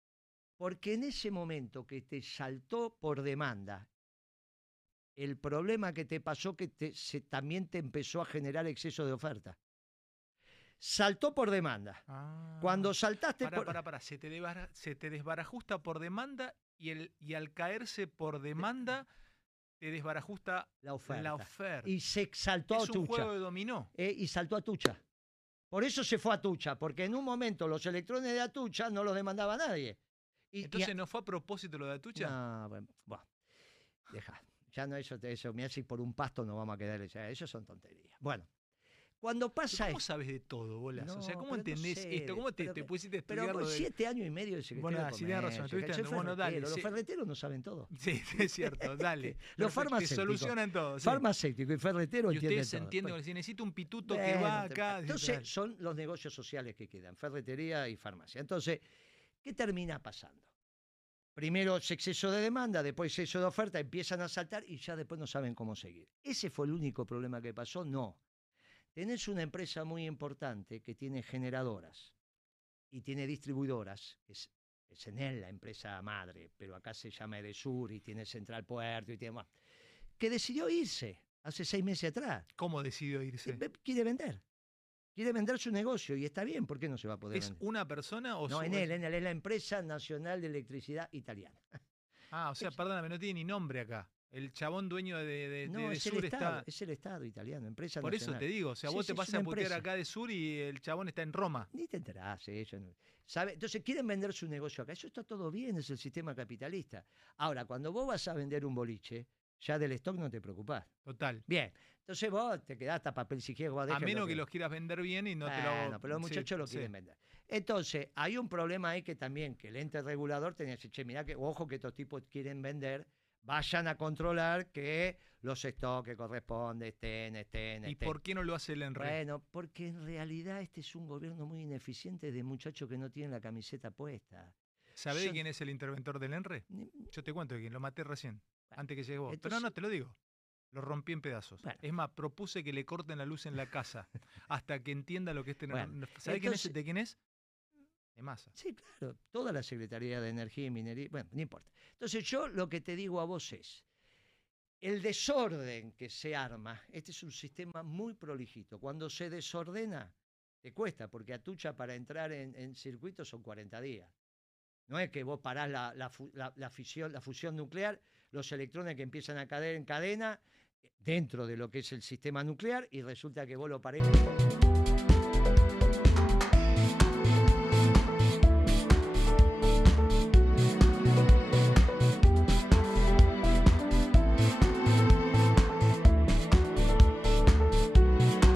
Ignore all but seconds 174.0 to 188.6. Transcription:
Already playing: analog synth bass B2, string section D#3 F#3 A3 B3 F#4, grand piano B4
174.04 closed hi-hat
174.14 analog synth bass B1, kick, snare, closed hi-hat
174.27 grand piano B4
174.39 analog synth bass B2, closed hi-hat
174.50 closed hi-hat
174.62 analog synth bass E2, string section G3 E4, grand piano G4, kick, closed hi-hat
174.75 closed hi-hat
174.86 analog synth bass E1, closed hi-hat
174.98 closed hi-hat
175.09 analog synth bass E2, grand piano A4, kick, snare, closed hi-hat
175.22 closed hi-hat
175.33 analog synth bass E1, closed hi-hat
175.45 grand piano B4, closed hi-hat
175.57 analog synth bass E2, kick, closed hi-hat, swell
175.69 closed hi-hat
175.81 analog synth bass E1, grand piano B4, kick, closed hi-hat
175.93 closed hi-hat
176.05 analog synth bass E2, kick, snare, closed hi-hat
176.17 grand piano G4, clap, closed hi-hat
176.29 analog synth bass E1, closed hi-hat
176.41 clap, closed hi-hat
176.52 analog synth bass A1, string section E3 A3 B3 C4 A4, grand piano E4, kick, closed hi-hat, crash
176.76 analog synth bass A2, open hi-hat
176.89 closed hi-hat
177.00 analog synth bass A1, grand piano F#4, kick, snare, clap, closed hi-hat
177.13 closed hi-hat
177.24 analog synth bass A2, open hi-hat
177.36 grand piano A4, closed hi-hat
177.48 analog synth bass A1, kick, closed hi-hat
177.72 analog synth bass A2, grand piano A4, open hi-hat
177.84 closed hi-hat
177.95 analog synth bass A1, kick, snare, clap, closed hi-hat
178.08 grand piano A4
178.19 analog synth bass A2, open hi-hat
178.32 closed hi-hat
178.43 analog synth bass D2, string section D4, grand piano E4, kick, closed hi-hat
178.67 analog synth bass D1, snare, open hi-hat
178.79 closed hi-hat
178.91 analog synth bass D2, grand piano F#4, kick, snare, clap, closed hi-hat
179.03 closed hi-hat
179.14 analog synth bass D1, open hi-hat
179.27 grand piano A4, closed hi-hat
179.39 analog synth bass D2, kick, closed hi-hat
179.62 analog synth bass D1, grand piano A4, open hi-hat
179.75 closed hi-hat
179.86 analog synth bass D2, kick, snare, clap, closed hi-hat
179.98 grand piano A4
180.10 analog synth bass D1, open hi-hat
180.22 closed hi-hat
180.34 analog synth bass B1, string section D#3 F#3 B3 F#4, grand piano F#4, kick, closed hi-hat
180.58 analog synth bass B2, open hi-hat
180.69 closed hi-hat
180.81 analog synth bass B1, grand piano F#4, kick, snare, clap, closed hi-hat
180.93 closed hi-hat
181.05 analog synth bass B2, open hi-hat
181.17 grand piano B4, closed hi-hat
181.29 analog synth bass B1, kick, closed hi-hat
181.53 analog synth bass B2, grand piano B4, open hi-hat
181.65 closed hi-hat
181.76 analog synth bass B1, kick, snare, clap, closed hi-hat
181.88 grand piano B4
182.00 analog synth bass B2, open hi-hat
182.12 closed hi-hat
182.23 analog synth bass E2, string section G3 B3 E4, grand piano G4, kick, closed hi-hat
182.36 closed hi-hat
182.48 analog synth bass E1, snare, open hi-hat
182.60 closed hi-hat
182.72 analog synth bass E2, grand piano A4, kick, snare, clap, closed hi-hat
182.84 open hi-hat
182.95 analog synth bass E1, open hi-hat
183.07 grand piano G4, closed hi-hat
183.19 analog synth bass E2, kick, closed hi-hat
183.43 analog synth bass E1, grand piano E4, open hi-hat
183.55 closed hi-hat
183.66 analog synth bass E2, kick, snare, clap, closed hi-hat
183.79 grand piano D4, closed hi-hat
183.91 analog synth bass E1, open hi-hat
184.03 closed hi-hat
184.14 analog synth bass A1, string section E3 A3 C4 A4, grand piano E4, kick, closed hi-hat
184.38 analog synth bass A2, open hi-hat
184.51 closed hi-hat
184.62 analog synth bass A1, grand piano F#4, kick, snare, clap, closed hi-hat
184.74 closed hi-hat
184.86 analog synth bass A2, open hi-hat
184.97 grand piano A4, closed hi-hat
185.10 analog synth bass A1, kick, closed hi-hat
185.34 analog synth bass A2, grand piano A4, open hi-hat
185.45 closed hi-hat
185.57 analog synth bass A1, kick, snare, clap, closed hi-hat
185.70 grand piano A4
185.81 analog synth bass A2, open hi-hat
185.94 closed hi-hat
186.05 analog synth bass D2, string section D4, grand piano E4, kick, closed hi-hat
186.28 analog synth bass D1, snare, open hi-hat
186.41 closed hi-hat
186.52 analog synth bass D2, grand piano F#4, kick, snare, clap, closed hi-hat
186.65 closed hi-hat
186.77 analog synth bass D1, open hi-hat
186.88 grand piano A4, closed hi-hat
187.00 analog synth bass D2, kick, closed hi-hat
187.24 analog synth bass D1, grand piano A4, open hi-hat
187.36 closed hi-hat
187.47 analog synth bass D2, kick, snare, clap, closed hi-hat
187.60 grand piano A4
187.72 analog synth bass D1, open hi-hat
187.83 closed hi-hat
187.95 analog synth bass B1, string section D#3 F#3 B3 F#4, grand piano F#4, kick, closed hi-hat
188.19 analog synth bass B2, open hi-hat
188.31 closed hi-hat
188.43 analog synth bass B1, grand piano F#4, kick, snare, clap, closed hi-hat

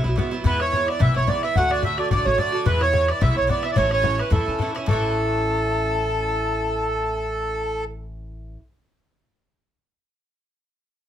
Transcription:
0.04 upright bass B1, bouzouki F#3 B3 E4
0.16 bouzouki G#2 F#3 B3 E4, bodhran
0.31 bouzouki F#3 B3 E4
0.44 upright bass E2, bouzouki G#2 E3 B3 E4, accordion B4, tin whistle B5, bodhran
0.53 bodhran
0.59 bouzouki E3 B3 E4, accordion C#5, tin whistle C#6, bodhran
0.73 bouzouki G#2 E3 B3 E4, bodhran
0.86 bouzouki E4, tin whistle D6, bodhran
0.90 bouzouki E3 B3, accordion D5
0.99 upright bass B1, bouzouki G#2 E3 B3 E4, accordion E5, tin whistle E6, bodhran
1.14 upright bass B1, bouzouki E3 B3 E4, accordion C#5, tin whistle C#6
1.27 bouzouki G#2 E3 B3 E4, accordion D5, tin whistle D6, bodhran
1.43 bouzouki E3 B3 E4, accordion E5, tin whistle E6, bodhran
1.55 upright bass D2, bouzouki A2 D3 A3 F#4, accordion F#5, tin whistle F#6, bodhran
1.63 bodhran
1.70 bouzouki D3 A3 F#4, accordion D5, bodhran
1.82 bouzouki A2 D3 A3 F#4, accordion E5, tin whistle E6, bodhran
1.97 bouzouki D3 A3 F#4, accordion D5, tin whistle D6, bodhran
2.10 upright bass A1, bouzouki A2 D3 A3 F#4, accordion D5, tin whistle D6, bodhran
2.25 upright bass A1, bouzouki D3 A3 F#4, accordion C#5, tin whistle C#6
2.37 bouzouki A2 D3 A3 F#4, accordion D5, tin whistle E6, bodhran
2.41 tin whistle D6
2.52 bouzouki D3 A3 F#4
2.66 upright bass E2, bouzouki G#2 E3 B3 E4, accordion B4, tin whistle B5, bodhran
2.73 bodhran
2.80 bouzouki E3 B3 E4, accordion C#5, tin whistle C#6, bodhran
2.93 bouzouki G#2 E3 B3 E4, tin whistle C#6, bodhran
3.07 bouzouki E3 B3 E4, accordion D5, tin whistle D6, bodhran
3.21 upright bass B1, bouzouki G#2 E3 B3 E4, accordion E5, tin whistle E6, bodhran
3.35 upright bass B1, bouzouki E3 B3 E4, accordion C#5, tin whistle C#6
3.47 bouzouki G#2 E3 B3 E4, accordion D5, tin whistle D6, bodhran
3.63 bouzouki E3 B3 E4, accordion E5, tin whistle E6, bodhran
3.71 accordion D5, tin whistle D6
3.76 upright bass A1, bouzouki A2 E3 C#4 E4, accordion C#5, tin whistle C#6, bodhran
3.84 bodhran
3.89 bouzouki E3 C#4 E4, accordion C#5, tin whistle C#6, bodhran
4.02 bouzouki A2 E3 C#4 E4, bodhran
4.18 bouzouki E3 C#4 E4, accordion B4, tin whistle B5, bodhran
4.30 upright bass E2, bouzouki A2 E3 C#4 E4, accordion A4, tin whistle B5, bodhran
4.35 tin whistle A5
4.46 upright bass E2, bouzouki E3 C#4 E4
4.59 bouzouki A2 E3 C#4 E4, bodhran
4.75 bouzouki E3 C#4 E4, bodhran
4.86 upright bass A1, bouzouki A2 E3, accordion A4, tin whistle A5, bodhran
4.91 bouzouki C#4 E4

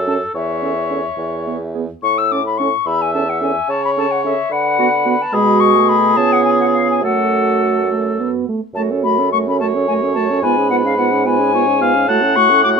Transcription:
Already playing: bassoon F#2, oboe A4
0.07 french horn C#4, clarinet A4, flute A5
0.34 bassoon E2, oboe C#5, flute E5
0.62 french horn C#4, clarinet A4
0.90 french horn C#4, clarinet A4
1.18 bassoon E2
1.47 french horn B3, clarinet G#4
1.74 french horn B3, clarinet G#4
2.02 bassoon A2, flute C#6
2.18 flute E6
2.31 french horn C#4, clarinet A4, flute D6
2.46 flute B5
2.58 french horn C#4, clarinet A4, flute C#6
2.86 bassoon E2, oboe E5, flute B5
3.01 flute G#5
3.14 french horn C#4, clarinet A4, flute A5
3.29 flute F#5
3.41 french horn C#4, clarinet A4, flute G#5
3.69 bassoon C#3, oboe C#5, flute A5
3.85 flute B5
3.97 french horn C#4, clarinet A4, flute A5
4.11 flute F#5
4.24 french horn C#4, clarinet A4, flute E5
4.51 bassoon D3, oboe B4, flute F#5
4.79 french horn B3, clarinet F#4
5.05 french horn B3, clarinet F#4
5.22 flute A5
5.33 bassoon B2, french horn G#3, clarinet F#4, oboe G#4, flute B5
5.60 flute C#6
5.75 french horn A3
5.89 flute B5
6.17 bassoon C#3, french horn B3, clarinet F4, flute A5
6.32 flute F#5
6.45 flute G#5
6.60 flute F#5
6.73 flute F5
6.90 flute G#5
7.03 bassoon F#2, french horn A3, clarinet F#4, oboe A4, flute F#5
7.90 french horn A3
8.20 french horn B3
8.48 french horn A3
8.74 bassoon F#2, french horn A3, clarinet F#4, flute A5
8.91 french horn C#4, clarinet A4
9.04 french horn A3, clarinet F#4, flute B5
9.19 french horn C#4, clarinet A4
9.32 french horn A3, clarinet F#4, flute C#6
9.47 french horn C#4, clarinet A4, flute B5
9.60 french horn A3, clarinet F#4, oboe C#5, flute A5
9.75 french horn C#4, clarinet A4
9.87 french horn A3, clarinet F#4, flute G#5
10.02 french horn C#4, clarinet A4
10.14 french horn A3, clarinet F#4, flute A5
10.30 french horn C#4, clarinet A4
10.42 bassoon G#2, french horn B3, clarinet F4, oboe B4, flute G#5
10.57 french horn C#4, clarinet G#4
10.70 french horn B3, clarinet F4, flute F#5
10.84 french horn C#4, clarinet G#4, flute F5
10.97 french horn B3, clarinet F4, flute F#5
11.11 french horn C#4, clarinet G#4
11.25 french horn B3, clarinet F4, oboe B4, flute G#5
11.39 french horn C#4, clarinet G#4
11.54 french horn B3, clarinet F4, oboe C#5
11.67 french horn C#4, clarinet G#4
11.81 french horn B3, clarinet F4, oboe F5
11.95 french horn C#4, clarinet G#4
12.08 bassoon A2, french horn A3, clarinet F#4, oboe F#5, flute A5
12.22 french horn C#4, clarinet A4
12.36 french horn A3, clarinet F#4, flute C#6
12.50 french horn C#4, clarinet A4
12.63 french horn A3, clarinet F#4, flute D6

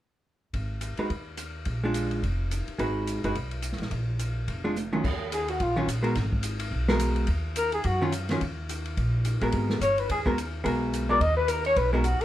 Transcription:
0.53 upright bass G#1, kick, ride
0.81 hi-hat pedal, ride
0.97 hollow-body jazz guitar G#3 D#4 F#4 B4, muted upright bass stroke, ride
1.10 upright bass D#2, kick, ride
1.37 hi-hat pedal, ride
1.65 upright bass A#1, kick, ride
1.84 hollow-body jazz guitar G#3 D4 F4
1.94 hi-hat pedal, ride
2.11 ride
2.23 upright bass F1, kick, ride
2.51 hi-hat pedal, ride
2.67 muted upright bass stroke, ride
2.78 upright bass G#1, hollow-body jazz guitar G#3 D#4 F#4 B4, kick, ride
3.07 hi-hat pedal, ride
3.23 upright bass F#1, hollow-body jazz guitar G#3 D#4 F#4 B4, ride
3.35 upright bass B1, kick, ride
3.51 ride
3.62 hi-hat pedal, ride
3.72 snare
3.78 upright bass A1, snare, ride
3.91 upright bass A#1, kick, ride
4.19 hi-hat pedal, ride
4.48 upright bass F1, kick, ride
4.64 hollow-body jazz guitar G#3 D4 F4
4.76 hi-hat pedal, high tom
4.93 hollow-body jazz guitar D#3 F#3 C#4 F4, high tom
5.03 upright bass D#2, kick, crash
5.32 alto saxophone G#4, trumpet G#4, hi-hat pedal, ride
5.48 alto saxophone F#4, trumpet F#4, ride
5.60 upright bass A#1, alto saxophone F4, trumpet F4, kick, ride
5.76 hollow-body jazz guitar D#3 F#3 C#4 F4
5.87 upright bass A#1, hi-hat pedal, ride
6.03 hollow-body jazz guitar G#3 B3 F#4 A#4, ride
6.15 upright bass G#1, kick, snare, ride
6.32 kick
6.43 hi-hat pedal, ride
6.60 ride
6.71 upright bass B1, kick
6.88 hollow-body jazz guitar G#3 B3 F#4 A#4, snare
7.00 hi-hat pedal, ride
7.16 ride
7.27 upright bass D#2, kick, ride
7.56 trumpet A#4, alto saxophone A#4, hi-hat pedal, ride
7.72 trumpet G#4, alto saxophone G#4, ride
7.84 upright bass F#2, trumpet F#4, alto saxophone F#4, kick, ride
8.01 hollow-body jazz guitar D#3 F#3 C#4 F4
8.12 hi-hat pedal, ride
8.29 hollow-body jazz guitar D#3 F#3 C#4 F4, snare, ride
8.41 upright bass D#2, kick, ride
8.69 hi-hat pedal, ride
8.86 ride
8.97 upright bass A#1, kick, ride
9.25 hi-hat pedal, ride
9.41 upright bass A1, hollow-body jazz guitar G#3 B3 F#4 A#4, ride
9.52 upright bass G#1, kick, ride
9.70 snare
9.80 upright bass G1, trumpet C#5, alto saxophone C#5, hi-hat pedal, ride
9.98 trumpet B4, alto saxophone B4, ride
10.09 upright bass D#2, alto saxophone G#4, trumpet G#4, kick, ride
10.26 hollow-body jazz guitar G#3 B3 F#4 A#4, kick
10.38 hi-hat pedal, ride
10.64 upright bass B1, hollow-body jazz guitar G#3 B3 F#4 A#4, kick, ride
10.94 hi-hat pedal, ride
11.09 hollow-body jazz guitar G#3 B3 F#4 A#4, alto saxophone D5, trumpet D5
11.20 upright bass D#2, alto saxophone D#5, trumpet D#5, kick, ride
11.36 alto saxophone B4, trumpet B4
11.47 alto saxophone A#4, trumpet A#4, hi-hat pedal, ride
11.65 alto saxophone C#5, trumpet C#5, ride
11.76 upright bass B1, trumpet B4, alto saxophone B4, kick, ride
11.93 hollow-body jazz guitar G#3 B3 F#4 A#4, trumpet D#4, alto saxophone D#4
12.04 trumpet F#4, alto saxophone F#4, hi-hat pedal, ride
12.21 trumpet A#4, alto saxophone A#4, ride

